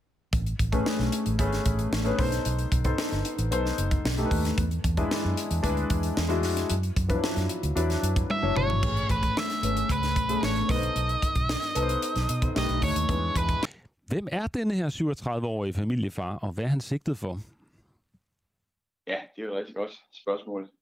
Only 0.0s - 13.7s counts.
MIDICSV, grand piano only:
0, 0, Header, 1, 2, 480
1, 0, Start_track
1, 0, Key_signature, 3, "major"
1, 0, Tempo, 531444
1, 296, Time_signature, 4, 2, 24, 8
1, 12332, End_track
2, 0, Start_track
2, 0, Title_t, "Grand piano"
2, 0, Program_c, 0, 0
2, 480, Control_c, 0, 64, 127
2, 651, Note_on_c, 0, 57, 82
2, 652, Note_on_c, 0, 61, 79
2, 657, Note_on_c, 0, 68, 77
2, 661, Note_on_c, 0, 71, 93
2, 1121, Note_off_c, 0, 57, 0
2, 1122, Note_off_c, 0, 61, 0
2, 1124, Note_off_c, 0, 68, 0
2, 1126, Note_off_c, 0, 71, 0
2, 1254, Note_on_c, 0, 57, 87
2, 1257, Note_on_c, 0, 61, 83
2, 1260, Note_on_c, 0, 68, 81
2, 1266, Note_on_c, 0, 71, 100
2, 1722, Note_off_c, 0, 57, 0
2, 1724, Note_off_c, 0, 61, 0
2, 1726, Note_off_c, 0, 68, 0
2, 1728, Note_off_c, 0, 71, 0
2, 1846, Note_on_c, 0, 57, 82
2, 1850, Note_on_c, 0, 61, 83
2, 1854, Note_on_c, 0, 68, 81
2, 1860, Note_on_c, 0, 71, 95
2, 1968, Note_on_c, 0, 59, 81
2, 1970, Note_off_c, 0, 57, 0
2, 1970, Note_on_c, 0, 63, 75
2, 1972, Note_off_c, 0, 61, 0
2, 1975, Note_off_c, 0, 68, 0
2, 1976, Note_on_c, 0, 69, 71
2, 1977, Note_off_c, 0, 71, 0
2, 1980, Note_on_c, 0, 72, 93
2, 1987, Control_c, 0, 64, 0
2, 2150, Control_c, 0, 64, 127
2, 2451, Note_off_c, 0, 59, 0
2, 2452, Note_off_c, 0, 63, 0
2, 2455, Note_off_c, 0, 69, 0
2, 2457, Note_off_c, 0, 72, 0
2, 2568, Note_on_c, 0, 59, 78
2, 2569, Note_on_c, 0, 63, 70
2, 2575, Note_on_c, 0, 69, 75
2, 2578, Note_on_c, 0, 72, 85
2, 3039, Note_off_c, 0, 59, 0
2, 3040, Note_off_c, 0, 63, 0
2, 3043, Note_off_c, 0, 69, 0
2, 3044, Note_off_c, 0, 72, 0
2, 3172, Note_on_c, 0, 59, 81
2, 3175, Note_on_c, 0, 63, 73
2, 3179, Note_on_c, 0, 69, 74
2, 3184, Note_on_c, 0, 72, 94
2, 3641, Note_off_c, 0, 59, 0
2, 3643, Note_off_c, 0, 63, 0
2, 3645, Note_off_c, 0, 69, 0
2, 3647, Note_off_c, 0, 72, 0
2, 3666, Control_c, 0, 64, 0
2, 3769, Note_on_c, 0, 57, 76
2, 3776, Note_on_c, 0, 63, 68
2, 3779, Note_on_c, 0, 67, 68
2, 3781, Note_on_c, 0, 69, 71
2, 3824, Control_c, 0, 64, 127
2, 3835, Note_off_c, 0, 69, 0
2, 3839, Note_on_c, 0, 71, 91
2, 4132, Note_off_c, 0, 57, 0
2, 4135, Note_off_c, 0, 63, 0
2, 4136, Note_off_c, 0, 67, 0
2, 4144, Control_c, 0, 64, 0
2, 4166, Note_off_c, 0, 71, 0
2, 4300, Control_c, 0, 64, 127
2, 4492, Note_on_c, 0, 56, 88
2, 4493, Note_on_c, 0, 62, 82
2, 4498, Note_on_c, 0, 64, 80
2, 4500, Note_on_c, 0, 71, 97
2, 4961, Note_off_c, 0, 56, 0
2, 4961, Note_off_c, 0, 62, 0
2, 4964, Note_off_c, 0, 64, 0
2, 4965, Note_off_c, 0, 71, 0
2, 5081, Note_on_c, 0, 56, 91
2, 5084, Note_on_c, 0, 62, 90
2, 5089, Note_on_c, 0, 64, 80
2, 5092, Note_on_c, 0, 71, 102
2, 5555, Note_off_c, 0, 56, 0
2, 5557, Note_off_c, 0, 62, 0
2, 5559, Note_off_c, 0, 64, 0
2, 5561, Note_off_c, 0, 71, 0
2, 5676, Note_on_c, 0, 56, 87
2, 5681, Note_on_c, 0, 62, 78
2, 5685, Note_on_c, 0, 64, 82
2, 5689, Note_on_c, 0, 66, 94
2, 6045, Note_off_c, 0, 56, 0
2, 6047, Note_off_c, 0, 62, 0
2, 6049, Note_off_c, 0, 64, 0
2, 6051, Note_off_c, 0, 66, 0
2, 6065, Control_c, 0, 64, 0
2, 6201, Control_c, 0, 64, 127
2, 6398, Note_on_c, 0, 53, 63
2, 6405, Note_on_c, 0, 62, 72
2, 6405, Note_on_c, 0, 64, 70
2, 6410, Note_on_c, 0, 71, 85
2, 6456, Note_on_c, 0, 54, 76
2, 6463, Note_off_c, 0, 53, 0
2, 6877, Note_off_c, 0, 62, 0
2, 6878, Note_off_c, 0, 64, 0
2, 6880, Note_off_c, 0, 71, 0
2, 6903, Note_off_c, 0, 54, 0
2, 7003, Note_on_c, 0, 54, 78
2, 7004, Note_on_c, 0, 62, 81
2, 7008, Note_on_c, 0, 64, 73
2, 7011, Note_on_c, 0, 71, 91
2, 7477, Note_off_c, 0, 54, 0
2, 7477, Note_off_c, 0, 62, 0
2, 7479, Note_off_c, 0, 64, 0
2, 7481, Note_off_c, 0, 71, 0
2, 7604, Note_on_c, 0, 54, 75
2, 7609, Note_on_c, 0, 62, 69
2, 7612, Note_on_c, 0, 64, 65
2, 7614, Note_on_c, 0, 73, 83
2, 7968, Note_on_c, 0, 57, 64
2, 7968, Note_on_c, 0, 61, 59
2, 7969, Note_off_c, 0, 54, 0
2, 7972, Note_off_c, 0, 62, 0
2, 7972, Note_on_c, 0, 68, 56
2, 7974, Note_off_c, 0, 64, 0
2, 7974, Note_off_c, 0, 73, 0
2, 7977, Note_on_c, 0, 71, 70
2, 7988, Control_c, 0, 64, 0
2, 8122, Control_c, 0, 64, 127
2, 8533, Note_off_c, 0, 57, 0
2, 8533, Note_off_c, 0, 61, 0
2, 8536, Note_off_c, 0, 68, 0
2, 8538, Note_off_c, 0, 71, 0
2, 8692, Note_on_c, 0, 57, 61
2, 8697, Note_on_c, 0, 61, 54
2, 8700, Note_on_c, 0, 68, 52
2, 8703, Note_on_c, 0, 71, 63
2, 9162, Note_off_c, 0, 57, 0
2, 9165, Note_off_c, 0, 61, 0
2, 9166, Note_off_c, 0, 68, 0
2, 9168, Note_off_c, 0, 71, 0
2, 9290, Note_on_c, 0, 57, 67
2, 9295, Note_on_c, 0, 61, 61
2, 9298, Note_on_c, 0, 68, 62
2, 9301, Note_on_c, 0, 69, 59
2, 9356, Note_off_c, 0, 69, 0
2, 9361, Note_on_c, 0, 71, 73
2, 9644, Note_off_c, 0, 71, 0
2, 9649, Note_on_c, 0, 59, 67
2, 9652, Note_on_c, 0, 63, 64
2, 9653, Note_off_c, 0, 57, 0
2, 9654, Note_on_c, 0, 69, 66
2, 9656, Note_off_c, 0, 61, 0
2, 9658, Note_off_c, 0, 68, 0
2, 9658, Note_on_c, 0, 71, 64
2, 9666, Control_c, 0, 64, 0
2, 9715, Note_off_c, 0, 71, 0
2, 9715, Note_on_c, 0, 72, 74
2, 9815, Control_c, 0, 64, 127
2, 10422, Note_off_c, 0, 59, 0
2, 10423, Note_off_c, 0, 63, 0
2, 10425, Note_off_c, 0, 69, 0
2, 10455, Note_off_c, 0, 72, 0
2, 10612, Note_on_c, 0, 59, 82
2, 10614, Note_on_c, 0, 63, 73
2, 10619, Note_on_c, 0, 69, 79
2, 10621, Note_on_c, 0, 71, 77
2, 10677, Note_off_c, 0, 71, 0
2, 10680, Note_on_c, 0, 72, 85
2, 11084, Note_off_c, 0, 59, 0
2, 11085, Note_off_c, 0, 63, 0
2, 11087, Note_off_c, 0, 69, 0
2, 11118, Note_off_c, 0, 72, 0
2, 11213, Note_on_c, 0, 59, 62
2, 11216, Note_on_c, 0, 63, 54
2, 11219, Note_on_c, 0, 69, 53
2, 11225, Note_on_c, 0, 72, 63
2, 11326, Note_off_c, 0, 63, 0
2, 11335, Note_on_c, 0, 57, 78
2, 11336, Note_off_c, 0, 59, 0
2, 11339, Note_off_c, 0, 69, 0
2, 11339, Note_on_c, 0, 63, 71
2, 11342, Note_off_c, 0, 72, 0
2, 11342, Note_on_c, 0, 67, 69
2, 11346, Note_on_c, 0, 70, 64
2, 11350, Control_c, 0, 64, 0
2, 11400, Note_off_c, 0, 70, 0
2, 11404, Note_on_c, 0, 71, 84
2, 11517, Control_c, 0, 64, 127
2, 11721, Note_off_c, 0, 57, 0
2, 11724, Note_off_c, 0, 63, 0
2, 11725, Note_off_c, 0, 67, 0
2, 11756, Note_off_c, 0, 71, 0
2, 11819, Note_on_c, 0, 56, 68
2, 11822, Note_on_c, 0, 62, 58
2, 11826, Note_on_c, 0, 64, 61
2, 11831, Note_on_c, 0, 71, 67
2, 11832, Control_c, 0, 64, 0
2, 11999, Control_c, 0, 64, 127
2, 12332, Note_off_c, 0, 56, 0
2, 12332, Note_off_c, 0, 62, 0
2, 12332, Note_off_c, 0, 64, 0
2, 12332, Note_off_c, 0, 71, 0
2, 12332, End_track
0, 0, End_of_file